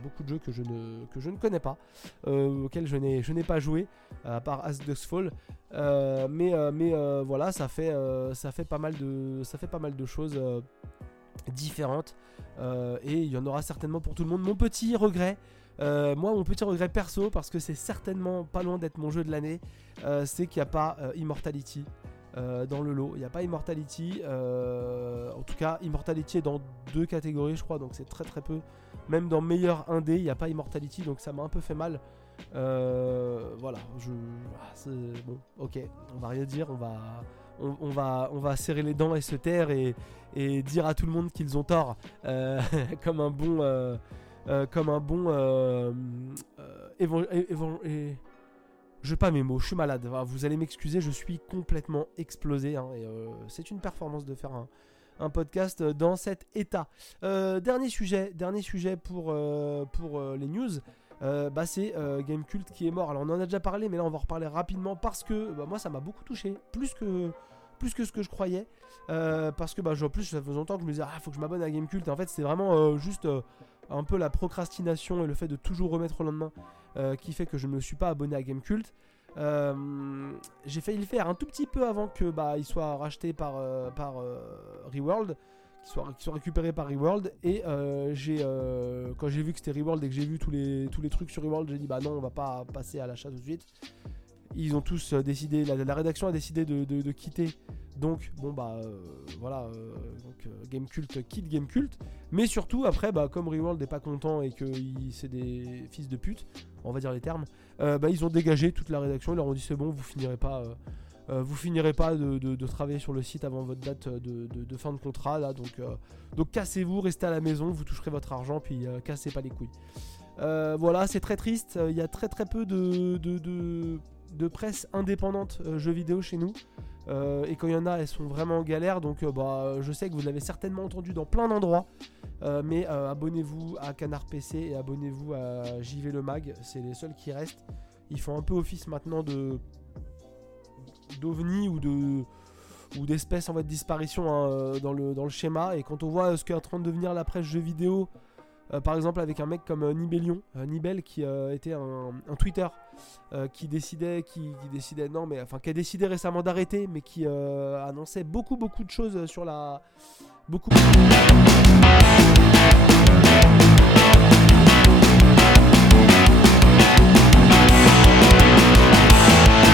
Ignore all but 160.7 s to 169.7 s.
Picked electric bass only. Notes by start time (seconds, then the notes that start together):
160.77 B1
160.94 B1
161.30 B1
161.48 B1
161.65 F#1
161.84 B1
162.00 A1
162.20 A1
162.36 A1
162.55 A1
162.72 A1
162.90 A1
163.07 F#2
163.26 E2
163.43 A1
163.62 A1
163.78 A1
164.13 A1
164.32 A1
164.50 E1
164.66 B1
164.85 B1
165.02 B1
165.20 B1
165.39 B1
165.56 B1
165.73 B1
165.91 A2
166.08 F#2
166.27 B1
166.44 B1
166.62 B1
166.98 B1
167.17 B1
167.33 F#1
167.52 B1
167.69 B1
167.88 B1
168.05 B1
168.24 B1
168.40 B1
168.58 B1
168.75 B1
168.94 G#1
169.11 A1
169.31 E2
169.46 A2
169.66 A1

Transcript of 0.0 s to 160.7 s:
beaucoup de jeux que je ne, connais pas, auxquels je n'ai, pas joué, à part As Fall. mais voilà, ça fait, ça, fait pas mal de, ça fait pas mal de choses différentes. et il y en aura certainement pour tout le monde. Mon petit regret. moi, mon petit regret perso, parce que c'est certainement pas loin d'être mon jeu de l'année, c'est qu'il n'y a pas Immortality. Euh, dans le lot. Il n'y a pas Immortality. Euh, en tout cas, Immortality est dans deux catégories, je crois, donc c'est très très peu. Même dans meilleur indé, il n'y a pas Immortality, donc ça m'a un peu fait mal. Euh, voilà, je. Ah, bon, ok, on va rien dire, on va. On, va, on va serrer les dents et se taire et, dire à tout le monde qu'ils ont tort comme un bon comme un bon je pas mes mots, je suis malade. Vous allez m'excuser, je suis complètement explosé. Hein, et euh, c'est une performance de faire un, podcast dans cet état. Euh, dernier sujet, dernier sujet pour, euh, pour les news. bah c'est Gamecult qui est mort. Alors on en a déjà parlé, mais là on va en reparler rapidement parce que bah, moi ça m'a beaucoup touché, plus que plus que ce que je croyais, parce que bah en plus ça faisait longtemps que je me disais ah faut que je m'abonne à Gamecult. Et en fait c'est vraiment juste un peu la procrastination et le fait de toujours remettre au lendemain euh, qui fait que je ne me suis pas abonné à Gamecult. Euh, j'ai failli le faire un tout petit peu avant que bah, il soit racheté par, euh, par Reworld, qu'il soit, soit, récupéré par Reworld. Et j'ai, quand j'ai vu que c'était Reworld et que j'ai vu tous les, tous les trucs sur Reworld, j'ai dit bah non, on va pas passer à l'achat tout de suite. Ils ont tous décidé, la, rédaction a décidé de quitter donc bon bah euh, voilà, euh, donc euh, Gamecult quitte Gamecult, mais surtout après bah comme Reworld n'est pas content et que c'est des fils de pute, on va dire les termes, bah ils ont dégagé toute la rédaction, ils leur ont dit c'est bon, vous finirez pas. vous finirez pas de, travailler sur le site avant votre date de, fin de contrat donc, cassez-vous, restez à la maison, vous toucherez votre argent, puis cassez pas les couilles. voilà, c'est très triste. Il y a très très peu de, presse indépendante jeux vidéo chez nous. Euh, et quand il y en a, elles sont vraiment en galère. Donc euh, bah, je sais que vous l'avez certainement entendu dans plein d'endroits. Euh, mais abonnez-vous à Canard PC et abonnez-vous à JV Le Mag. C'est les seuls qui restent. Ils font un peu office maintenant de d'ovni ou de ou d'espèces en voie de disparition hein, dans, le, dans le schéma. Et quand on voit ce qu'est en train de devenir la presse jeux vidéo, euh, par exemple avec un mec comme euh, Nibelion, euh, Nibel qui était un, Twitter qui décidait, qui, décidait, non mais enfin qui a décidé récemment d'arrêter, mais qui annonçait beaucoup beaucoup de choses sur la, beaucoup